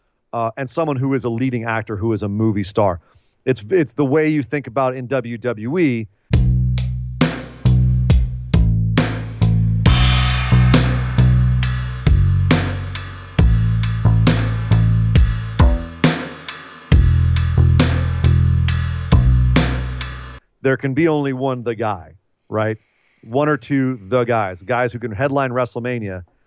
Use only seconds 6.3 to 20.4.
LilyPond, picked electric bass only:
\new Staff \with { instrumentName = "Picked electric bass" } { \clef bass \time 4/4 \key a \major \tempo 4 = 68 b,,4. b,,4 a,,4 a,,8 | b,,8. b,,8. b,,4 fis,,4. | a,,8. a,,8. a,,4 e,4. | e,,8. e,,8. e,,4 b,,4. | }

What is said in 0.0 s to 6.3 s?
uh, and someone who is a leading actor who is a movie star. It's it's the way you think about in WWE.